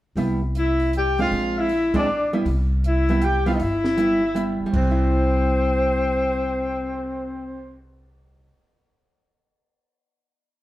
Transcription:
0.16 upright bass C2, hollow-body jazz guitar G3 B3 E4, open hi-hat
0.55 tenor saxophone E4, trumpet E5, closed hi-hat
0.80 open hi-hat
0.93 trumpet G5, closed hi-hat
0.97 tenor saxophone G4
1.18 hollow-body jazz guitar G#3 C4 D4, tenor saxophone F4, trumpet F5, open hi-hat
1.31 upright bass A#1, open hi-hat
1.58 tenor saxophone E4, trumpet E5
1.69 open hi-hat
1.94 hollow-body jazz guitar G#3 C4 D4, trumpet D5, kick, ride
1.98 tenor saxophone D4
2.33 hollow-body jazz guitar G3 B3 E4
2.45 upright bass C2, open hi-hat
2.84 tenor saxophone E4, trumpet E5, closed hi-hat
3.09 hollow-body jazz guitar G3 B3 E4, open hi-hat
3.22 tenor saxophone G4, trumpet G5, closed hi-hat
3.46 hollow-body jazz guitar G3 B3 E4, tenor saxophone F4, trumpet F5, open hi-hat
3.54 tenor saxophone D#4, trumpet D#5
3.59 upright bass G1, tenor saxophone E4, trumpet E5, open hi-hat
3.84 snare
3.97 hollow-body jazz guitar G3 B3 E4, closed hi-hat
4.35 hollow-body jazz guitar G3 B3 E4, closed hi-hat
4.60 muted upright bass stroke
4.66 hollow-body jazz guitar G3
4.72 upright bass C2, tenor saxophone C4, trumpet C5, kick, crash
4.91 hollow-body jazz guitar E4
4.98 cymbal swell

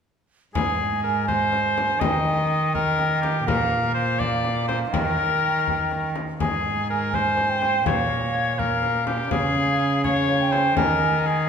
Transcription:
0.55 cello G#2, oboe G#4, recorder G#5, frame drum
1.03 oboe A#4
1.27 oboe C5, recorder G#5, frame drum
1.53 frame drum
1.78 frame drum
2.00 cello D#3, oboe D#5, recorder G5, frame drum
2.75 oboe A#4, recorder G5, frame drum
2.99 frame drum
3.22 oboe G4, frame drum
3.46 cello A#2, oboe A#4, recorder F5, frame drum
3.94 oboe C5
4.19 oboe D5, recorder F5, frame drum
4.45 frame drum
4.68 oboe C5, frame drum
4.92 cello D#3, oboe A#4, recorder G5, frame drum
5.68 frame drum
5.92 frame drum
6.16 frame drum
6.40 cello G#2, oboe G#4, recorder G#5, frame drum
6.90 oboe A#4
7.13 oboe C5, recorder G#5, frame drum
7.37 frame drum
7.49 recorder G5
7.62 frame drum
7.85 cello A#2, oboe C#5, recorder F5, frame drum
8.57 oboe A#4, recorder F5, frame drum
8.83 frame drum
9.07 oboe G4, frame drum
9.30 cello C#3, oboe G#4, recorder F5, frame drum
10.03 oboe C#5, recorder F5, frame drum
10.28 frame drum
10.40 recorder G5
10.52 oboe C5, frame drum
10.77 cello D#3, oboe A#4, recorder G#5, frame drum
11.26 oboe G#4

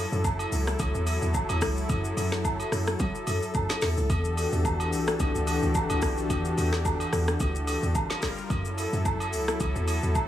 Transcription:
Already playing: analog synth pad F#3 E4 A4
0.12 log drum bass F#2, shaker
0.24 kick, low woodblock, shaker
0.39 high agogo, shaker
0.52 log drum bass C#2, open hi-hat, shaker
0.67 cross-stick, shaker
0.79 log drum bass C#2, kick, high agogo, shaker
0.95 log drum bass E2, shaker
1.07 open hi-hat, high agogo, shaker
1.22 log drum bass E2, shaker
1.34 kick, low woodblock, shaker
1.49 log drum bass E2, high agogo, shaker
1.61 log drum bass C#2, kick, cross-stick, open hi-hat, shaker
1.77 shaker
1.89 log drum bass F#2, kick, high agogo, shaker
2.04 shaker
2.17 log drum bass F#2, open hi-hat, high agogo, shaker
2.32 cross-stick, snare, shaker
2.45 kick, low woodblock, shaker
2.60 high agogo, shaker
2.72 log drum bass F#2, cross-stick, open hi-hat, shaker
2.87 cross-stick, shaker
2.99 log drum bass F#3, kick, high agogo, shaker
3.15 shaker
3.27 log drum bass F#2, open hi-hat, high agogo, shaker
3.42 shaker
3.54 log drum bass F#2, kick, low woodblock, shaker
3.69 snare, high agogo, shaker
3.82 log drum bass E2, cross-stick, snare, open hi-hat, shaker
3.97 log drum bass C#2, shaker
4.10 log drum bass E2, analog synth pad E3 D4 F#4 G4, kick, high agogo, shaker
4.25 shaker
4.37 open hi-hat, high agogo, shaker
4.52 log drum bass E2, shaker
4.65 kick, low woodblock, shaker
4.80 high agogo, shaker
4.92 log drum bass B1, open hi-hat, shaker
5.07 cross-stick, shaker
5.20 log drum bass B1, kick, high agogo, shaker
5.35 log drum bass D2, shaker
5.47 open hi-hat, high agogo, shaker
5.63 log drum bass D2, shaker
5.75 kick, low woodblock, shaker
5.90 log drum bass D2, high agogo, shaker
6.02 log drum bass B1, kick, cross-stick, open hi-hat, shaker
6.18 shaker
6.30 log drum bass E2, kick, high agogo, shaker
6.45 shaker
6.58 log drum bass E2, open hi-hat, high agogo, shaker
6.73 cross-stick, snare, shaker
6.85 kick, low woodblock, shaker
7.00 high agogo, shaker
7.13 log drum bass E2, cross-stick, open hi-hat, shaker
7.28 cross-stick, shaker
7.40 log drum bass D2, kick, high agogo, shaker
7.55 shaker
7.67 open hi-hat, high agogo, shaker
7.83 log drum bass E2, shaker
7.95 analog synth pad G3 F4 A#4, kick, low woodblock, shaker
8.10 snare, high agogo, shaker
8.22 kick, cross-stick, snare, open hi-hat, shaker
8.38 shaker
8.50 log drum bass F#2, analog synth pad F#3 E4 A4, kick, high agogo, shaker
8.65 shaker
8.78 open hi-hat, high agogo, shaker
8.93 log drum bass F#2, shaker
9.05 kick, low woodblock, shaker
9.20 high agogo, shaker
9.33 log drum bass C#2, open hi-hat, shaker
9.48 cross-stick, shaker
9.60 log drum bass C#2, kick, high agogo, shaker
9.75 log drum bass E2, shaker
9.88 open hi-hat, high agogo, shaker
10.03 log drum bass E2, shaker
10.15 kick, low woodblock, shaker

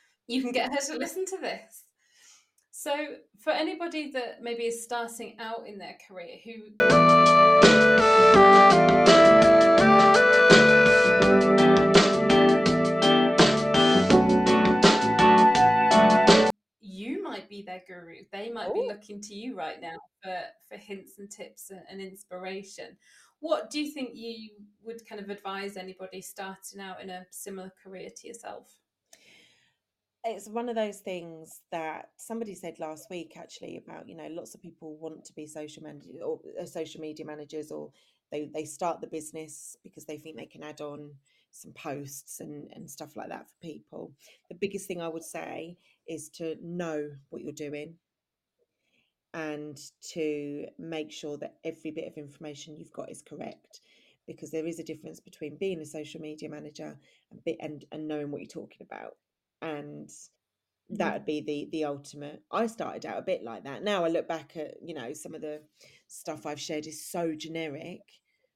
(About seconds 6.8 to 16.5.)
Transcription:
Already playing: reed electric piano G3 B3 D4 F#4, horn section A4 D5 E5, tenor saxophone B4
6.90 double bass E2, tenor saxophone D5, kick, closed hi-hat
7.09 closed hi-hat
7.26 closed hi-hat
7.62 double bass D2, tenor saxophone B4, snare, closed hi-hat
7.80 closed hi-hat
7.98 tenor saxophone A4, kick, open hi-hat
8.17 double bass B1
8.33 reed electric piano G3 B3 D4 G4, tenor saxophone G4, kick, closed hi-hat
8.53 snare, closed hi-hat
8.70 double bass E2, tenor saxophone F4, closed hi-hat
8.89 kick
9.06 double bass E2, tenor saxophone E4, snare, closed hi-hat
9.25 double bass D2, closed hi-hat
9.42 tenor saxophone E4, kick, closed hi-hat
9.61 closed hi-hat
9.78 double bass D2, tenor saxophone G4, kick, closed hi-hat
9.98 snare
10.14 tenor saxophone B4, closed hi-hat
10.33 closed hi-hat
10.50 double bass D2, snare, closed hi-hat
10.68 closed hi-hat
10.86 kick, open hi-hat
11.05 double bass B1, closed hi-hat
11.20 reed electric piano G3 B3 D4 G4, kick, closed hi-hat
11.41 double bass E2, closed hi-hat
11.58 double bass E2, clean electric guitar E3 B3 D4 G4, closed hi-hat
11.77 kick
11.94 snare, closed hi-hat
12.13 double bass D2, closed hi-hat
12.29 clean electric guitar E3 B3 D4 G4, kick, closed hi-hat
12.49 closed hi-hat
12.66 double bass E2, kick, closed hi-hat
12.85 closed hi-hat
13.02 clean electric guitar E3 B3 D4 G4, closed hi-hat
13.38 double bass D2, snare, closed hi-hat
13.57 closed hi-hat
13.74 clean electric guitar E3 B3 D4 G4, kick, open hi-hat
13.93 double bass F#2
14.09 double bass B1, reed electric piano A3 C#4 D4 F#4, horn section B4 F#5 A5, kick, closed hi-hat
14.29 closed hi-hat
14.46 double bass B1, clean electric guitar F#3 A3 D4 F#4, closed hi-hat
14.65 kick
14.82 double bass B1, snare, closed hi-hat
15.01 double bass A1, closed hi-hat
15.19 clean electric guitar F#3 A3 D4 F#4, reed electric piano A5, kick, closed hi-hat
15.38 closed hi-hat
15.55 double bass A1, reed electric piano F#5, kick, closed hi-hat
15.91 double bass C#2, clean electric guitar F#3 A3 D4 F#4, reed electric piano E5, closed hi-hat
16.10 closed hi-hat
16.27 double bass B1, reed electric piano A3 D4 A4 C#5 D5, snare, closed hi-hat
16.46 closed hi-hat

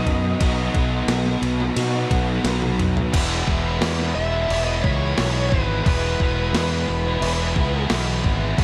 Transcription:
Already playing: overdriven electric guitar B2 F#3 B3 D#4 F#4, lead electric guitar D#5
0.06 fingered electric bass F#2, kick, ride
0.39 fingered electric bass B1, overdriven electric guitar B2 F#3 B3 D#4 F#4, kick, ride
0.74 fingered electric bass B1, overdriven electric guitar B3 D#4 F#4, kick, ride
1.07 fingered electric bass B1, overdriven electric guitar F#3 B3 D#4 F#4, snare, ride
1.26 snare
1.41 fingered electric bass B1, overdriven electric guitar B3 D#4 F#4, ride
1.60 snare
1.76 fingered electric bass B2, overdriven electric guitar B2 F#3 B3 D#4 F#4, ride
2.10 fingered electric bass B1, overdriven electric guitar B3 D#4 F#4, kick, ride
2.44 fingered electric bass B1, overdriven electric guitar F#3 B3 D#4 F#4, snare, ride
2.62 high tom
2.79 mid tom, ride
2.97 floor tom
3.12 fingered electric bass E1, overdriven electric guitar E2 B2 E3 G#3 B3 E4, kick, crash
3.47 fingered electric bass E1, overdriven electric guitar E3 G#3 B3 E4, kick
3.64 overdriven electric guitar E3 G#3 B3 E4
3.80 overdriven electric guitar E2 B2 E3 G#3 B3 E4, fingered electric bass E2, snare, crash
3.98 overdriven electric guitar E3 G#3 B3 E4, snare
4.15 fingered electric bass E1, lead electric guitar E5, muted overdriven electric guitar stroke
4.31 overdriven electric guitar E3 G#3 B3 E4
4.48 fingered electric bass E1, distorted electric guitar E3 G#3 B3 E4, crash
4.65 overdriven electric guitar E3 G#3 B3 E4, lead electric guitar D#5
4.82 fingered electric bass C#2, overdriven electric guitar E3 G#3 B3 E4, lead electric guitar C#5, kick
5.16 fingered electric bass B1, overdriven electric guitar E2 B2 E3 G#3 B3 E4, snare, crash
5.33 overdriven electric guitar E3 G#3 B3 E4
5.49 fingered electric bass G#1, overdriven electric guitar E3 G#3, lead electric guitar B4, kick
5.53 overdriven electric guitar B3 E4
5.83 fingered electric bass E1, overdriven electric guitar E2 B2 E3 G#3, lead electric guitar B4, kick, crash
5.87 overdriven electric guitar B3 E4
6.20 fingered electric bass E1, overdriven electric guitar E3 G#3 B3 E4, kick
6.36 overdriven electric guitar E3 G#3 B3 E4
6.53 fingered electric bass E2, overdriven electric guitar E2 B2 E3 G#3 B3 E4, snare, crash
6.70 overdriven electric guitar E3 G#3 B3 E4
6.88 fingered electric bass E1, muted overdriven electric guitar stroke
7.06 overdriven electric guitar E3 G#3 B3 E4
7.21 fingered electric bass E1, distorted electric guitar E3 G#3 B3 E4, crash
7.39 overdriven electric guitar E3 G#3 B3 E4
7.56 fingered electric bass C#2, overdriven electric guitar E3 G#3 B3 E4, kick
7.89 fingered electric bass B1, overdriven electric guitar E2 B2 E3 G#3 B3 E4, snare, crash
8.06 overdriven electric guitar E3 G#3 B3 E4
8.23 fingered electric bass G#1, overdriven electric guitar E3 G#3 B3 E4, kick
8.57 fingered electric bass F#1, overdriven electric guitar F#2 C#3 F#3 B3 C#4 F#4, kick, crash

